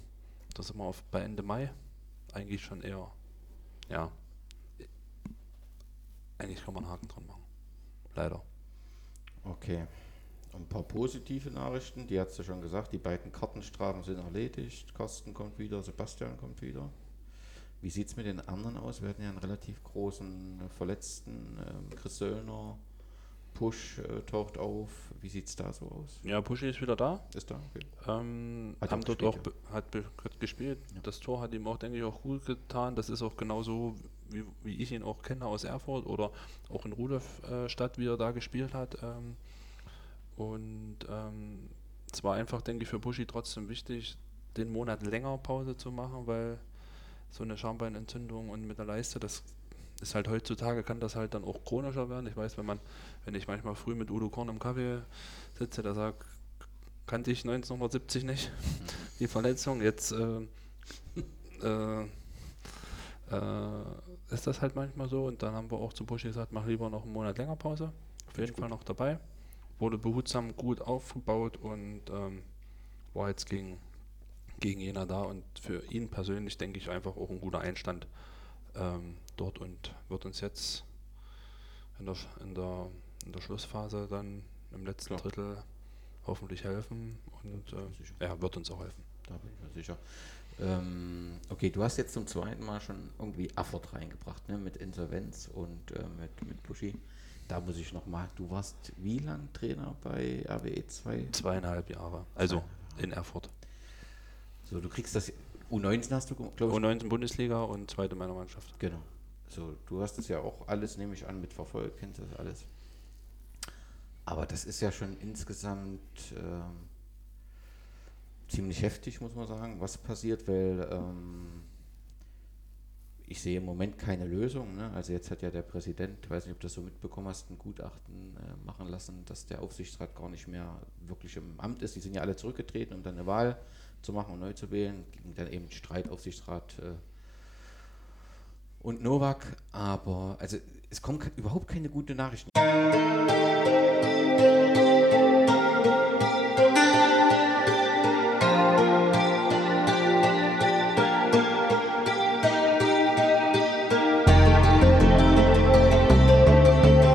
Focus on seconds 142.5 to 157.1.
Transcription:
X:1
M:4/4
L:1/16
Q:1/4=82
K:Fmix
V:1 name="Twelve-string acoustic guitar"
E,2 A,2 G2 C2 G2 C2 G2 A,2 | B,2 B,2 G2 C D G2 D2 G2 B,2 | F,2 B,2 G2 D2 G2 D2 G2 B,2 | B,2 B,2 G2 E2 G2 E2 G2 B,2 |
[E,G] A, G C A, G A, C G A, G C A, G A, C |]
V:2 name="Analog synth bass" clef=bass
z16 | z16 | z16 | z16 |
F,,,3 F,,, F,,,6 C,,2 D,,2 D,,2 |]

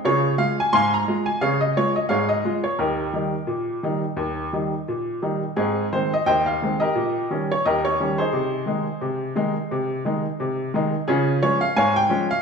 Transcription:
X:1
M:2/4
L:1/16
Q:"Swing 16ths" 1/4=87
K:Ab
V:1 name="Upright piano"
[FAd]2 f a [fac'] b2 a | [Adf] e d e [Adf] e2 d | [EGB]8- | [EGB]4 z4 |
[CEA]2 c e [ceg] f2 [GBe]- | [GBe]3 d [GBe] d2 [EAc]- | [EAc]8- | [EAc]6 z2 |
[DFA]2 d f [dfa] g2 f |]
V:2 name="Upright piano" clef=bass
D,2 [A,F]2 A,,2 [A,F]2 | D,2 [A,F]2 A,,2 [A,F]2 | E,,2 [E,G,E]2 B,,2 [E,G,E]2 | E,,2 [E,G,E]2 B,,2 [E,G,E]2 |
A,,2 [E,A,C]2 E,,2 [E,A,C]2 | B,,2 [E,G,D]2 E,,2 [E,G,D]2 | C,2 [E,A,E]2 C,2 [E,A,E]2 | C,2 [E,A,E]2 C,2 [E,A,E]2 |
D,2 [F,A,D]2 A,,2 [F,A,D]2 |]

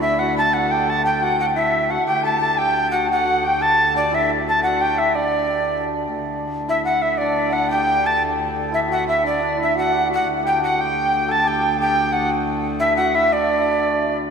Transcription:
X:1
M:6/8
L:1/16
Q:3/8=117
K:Dmix
V:1 name="Recorder"
e2 f2 a2 f2 g2 a2 | g2 f2 f2 e4 f2 | g2 a2 a2 g4 f2 | f4 g2 a4 d2 |
e2 z2 a2 f2 g2 e2 | d8 z4 | z6 e2 f2 e2 | d4 f2 g4 a2 |
z6 e2 f2 e2 | d4 e2 f4 f2 | z2 g2 f2 g6 | a2 g4 g4 f2 |
z6 e2 f2 e2 | d8- d2 z2 |]
V:2 name="Recorder"
e3- e/2 b/2 a2 f6 | g6 e4 f2 | g2 a4 g6 | f4 g2 a6 |
e2 z4 f2 g2 e2 | d8 z4 | z6 e2 f2 e2 | d2 e2 f2 g4 a2 |
z6 e4 e2 | d2 d2 e2 f4 f2 | z2 g2 f2 g6 | a2 g4 g4 f2 |
z6 e6 | d8- d2 z2 |]
V:3 name="Hammered dulcimer"
E2 F2 A2 F2 G2 A2 | G2 F2 F2 E4 F2 | G2 A2 A2 G4 F2 | F2 F2 G2 A4 D2 |
E2 z2 A2 F2 G2 E2 | D8 z4 | z6 E4 E2 | D6 G4 A2 |
z6 E2 F2 E2 | D2 D2 E2 F2 G2 F2 | z2 G2 F2 G6 | A2 G4 G4 F2 |
z6 E2 F2 E2 | D8- D2 z2 |]
V:4 name="Viola da gamba" clef=bass
D,,12- | D,,12 | D,,12- | D,,12- |
D,,12- | D,,12 | D,,12- | D,,12- |
D,,12- | D,,12 | D,,12- | D,,12- |
D,,12- | D,,12 |]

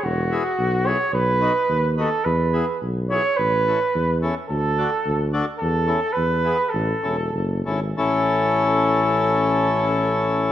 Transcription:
X:1
M:2/4
L:1/8
Q:1/4=106
K:A
V:1 name="Flugelhorn"
F3 c | B3 A | B2 z c | B3 z |
A3 z | A2 B2 | A3 z | A4- |
A4 |]
V:2 name="Accordion"
z [B,EG] z [B,EG] | z [B,^DF] z [B,DF] | z [B,EG] z [B,EG] | z [CEA] z [CEA] |
z [DFA] z [DFA] | z [CEA] z [B,EG] | z [CEA] z [CEA] | [CEA]4- |
[CEA]4 |]
V:3 name="Tuba" clef=bass
E,,,2 B,,,2 | B,,,2 ^D,,2 | E,,2 B,,,2 | A,,,2 E,,2 |
D,,2 D,,2 | E,,2 E,,2 | A,,, E,,, F,,, G,,, | A,,,4- |
A,,,4 |]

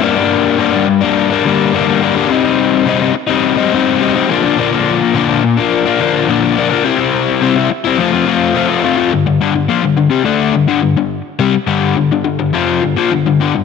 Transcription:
X:1
M:4/4
L:1/16
Q:1/4=106
K:Gm
V:1 name="Overdriven electric guitar" clef=bass
[G,,D,G,B,D] [G,B,D]3 [G,,D,G,B,D] [G,B,D]2 [G,B,D]2 [G,B,D] [D,G,B,D]2 [G,,D,G,B,D] [G,B,D] [D,G,B,D] [G,B,D] | [C,G,CE] [G,CE]3 [C,G,CE] [G,CE]2 [G,CE]2 [G,CE] [C,G,CE]2 [C,G,CE] [G,CE] [B,,D,F,B,D] [F,B,D] | [B,,D,F,B,D] [F,B,D]3 [B,,D,F,B,D] [F,B,D]2 [F,B,D]2 [F,B,D] [D,F,B,D]2 [B,,D,F,B,D] [F,B,D] [D,F,B,D] [F,B,D] | [C,G,C=E] [G,CE]3 [C,G,CE] [G,CE]2 [G,CE] [F,A,CF] [A,CF] [F,A,CF]2 [F,A,CF] [A,CF] [F,A,CF] [A,CF] |
[G,,D,] [G,,D,] [G,,D,] [G,,D,] [B,,F,] [G,,D,] [G,,D,] [C,G,] [D,A,D]2 [G,,D,] [G,,D,] [G,,D,] [G,,D,]2 z | [C,G,] z [G,,D,G,]2 [G,,D,] [G,,D,] [G,,D,] [G,,D,] [F,,C,F,]2 [G,,D,] [B,,F,] [G,,D,] [G,,D,] [G,,D,] [G,,D,] |]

